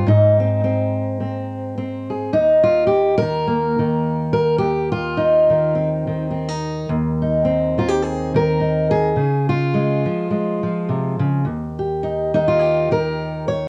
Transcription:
0.06 2.30 G#2 medium
0.06 2.32 D#4 medium
0.40 0.63 C4 soft
0.64 1.19 C4 soft
1.20 1.76 C4 soft
1.78 2.31 C4 soft
2.10 2.31 G#4 soft
2.33 4.60 D#2 medium
2.33 3.22 D#4 medium
2.64 2.86 F4 medium
2.87 3.17 G4 medium
3.18 4.32 A#4 loud
3.22 3.78 D#3 medium
3.47 4.58 A#3 soft
3.79 5.50 D#3 medium
4.33 4.58 A#4 medium
4.58 6.88 D#2 medium
4.58 4.91 G4 medium
4.92 5.74 F4 medium
5.17 6.30 D#4 medium
5.50 6.06 D#3 medium
5.75 6.29 C4 soft
6.07 7.77 D#3 medium
6.31 6.49 C4 soft
6.49 6.89 D#4 soft
6.89 9.17 D#2 medium
7.22 8.59 D#4 soft
7.45 9.13 C4 soft
7.78 8.33 D#3 medium
7.78 7.88 F4 medium
7.88 8.02 G4 medium
8.02 8.35 G#4 loud
8.34 9.16 D#3 medium
8.34 8.90 A#4 medium
8.60 9.14 D#4 soft
8.91 9.48 G#4 medium
9.16 10.06 C#3 medium
9.49 11.44 F4 medium
9.74 10.29 G#3 soft
10.05 10.62 F3 medium
10.30 11.44 G#3 soft
10.63 11.41 F3 medium
10.89 11.19 C3 medium
11.19 11.44 C#3 medium
11.45 13.68 D#2 medium
11.79 12.58 G4 soft
12.03 12.34 D#4 soft
12.34 12.90 D#3 medium
12.34 13.03 D#4 medium
12.48 12.91 F4 medium
12.59 13.48 G4 medium
12.91 13.68 D#3 medium
12.91 13.48 A#4 medium
13.48 13.68 C#5 medium

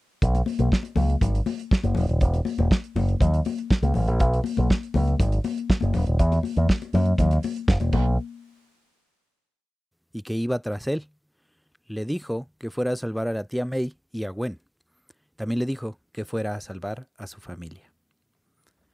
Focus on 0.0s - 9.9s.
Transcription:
0.22 0.41 B1 medium
0.22 kick loud
0.22 closed hi-hat medium
0.35 closed hi-hat soft
0.35 muted conga soft
0.46 open hi-hat medium
0.46 high conga medium
0.59 0.68 B1 medium
0.59 closed hi-hat soft
0.59 high conga medium
0.72 kick medium
0.72 snare medium
0.72 muted conga soft
0.83 closed hi-hat soft
0.83 muted conga soft
0.96 1.14 C#2 medium
0.96 open hi-hat medium
0.96 high conga medium
0.96 low conga medium
1.10 closed hi-hat soft
1.21 1.40 G#1 medium
1.21 kick loud
1.21 closed hi-hat medium
1.21 muted conga soft
1.21 low conga medium
1.35 closed hi-hat soft
1.46 open hi-hat medium
1.46 high conga medium
1.60 closed hi-hat soft
1.71 kick loud
1.71 snare loud
1.84 1.93 F#1 medium
1.84 closed hi-hat soft
1.84 muted conga soft
1.84 high conga medium
1.95 2.05 E1 loud
1.95 open hi-hat medium
1.95 low conga medium
2.09 2.18 D#1 medium
2.09 closed hi-hat soft
2.21 2.40 E1 medium
2.21 kick loud
2.21 closed hi-hat medium
2.21 muted conga soft
2.34 closed hi-hat soft
2.34 muted conga soft
2.45 open hi-hat medium
2.45 high conga medium
2.58 2.68 E1 medium
2.58 closed hi-hat soft
2.58 high conga medium
2.71 kick loud
2.71 snare loud
2.84 closed hi-hat soft
2.96 3.14 F#1 medium
2.96 open hi-hat medium
2.96 high conga medium
2.96 low conga medium
3.09 closed hi-hat soft
3.21 3.39 D#2 medium
3.21 kick loud
3.21 closed hi-hat medium
3.21 muted conga soft
3.21 low conga medium
3.34 closed hi-hat soft
3.45 open hi-hat medium
3.45 high conga medium
3.58 closed hi-hat soft
3.71 kick loud
3.71 snare loud
3.71 muted conga soft
3.82 3.92 C#2 medium
3.82 closed hi-hat soft
3.82 high conga medium
3.94 4.08 A1 medium
3.94 open hi-hat medium
3.94 low conga medium
4.08 4.21 A#1 medium
4.08 closed hi-hat soft
4.20 4.39 B1 loud
4.20 kick loud
4.20 closed hi-hat medium
4.20 muted conga soft
4.34 closed hi-hat soft
4.44 open hi-hat medium
4.44 high conga medium
4.57 4.67 B1 medium
4.57 closed hi-hat soft
4.57 high conga medium
4.70 kick medium
4.70 snare loud
4.83 closed hi-hat soft
4.94 5.13 C#2 medium
4.94 open hi-hat medium
4.94 high conga medium
4.94 low conga medium
5.08 closed hi-hat soft
5.20 5.38 G#1 medium
5.20 kick loud
5.20 closed hi-hat medium
5.20 muted conga soft
5.20 low conga medium
5.32 closed hi-hat soft
5.44 open hi-hat medium
5.44 high conga medium
5.58 closed hi-hat soft
5.70 kick loud
5.70 snare loud
5.81 5.91 F#1 medium
5.81 closed hi-hat soft
5.81 muted conga soft
5.81 high conga medium
5.94 6.04 E1 loud
5.94 open hi-hat medium
5.94 low conga medium
6.07 6.16 D#1 medium
6.07 closed hi-hat soft
6.19 6.38 E2 loud
6.19 kick medium
6.19 closed hi-hat medium
6.19 muted conga soft
6.32 closed hi-hat soft
6.32 muted conga soft
6.43 open hi-hat medium
6.43 high conga medium
6.57 6.66 E2 medium
6.57 closed hi-hat soft
6.57 high conga medium
6.69 kick medium
6.69 snare loud
6.82 closed hi-hat soft
6.82 muted conga soft
6.93 7.12 F#2 medium
6.93 open hi-hat medium
6.93 high conga medium
6.93 low conga medium
7.06 closed hi-hat soft
7.18 7.37 D#2 medium
7.18 kick loud
7.18 closed hi-hat medium
7.18 muted conga soft
7.18 low conga medium
7.31 closed hi-hat soft
7.31 muted conga soft
7.43 open hi-hat medium
7.43 high conga medium
7.56 closed hi-hat soft
7.68 7.77 F#1 medium
7.68 kick loud
7.68 snare loud
7.80 7.89 E1 medium
7.80 closed hi-hat soft
7.80 high conga medium
7.92 8.16 B1 loud
7.92 kick loud
7.92 crash medium
7.92 high conga medium

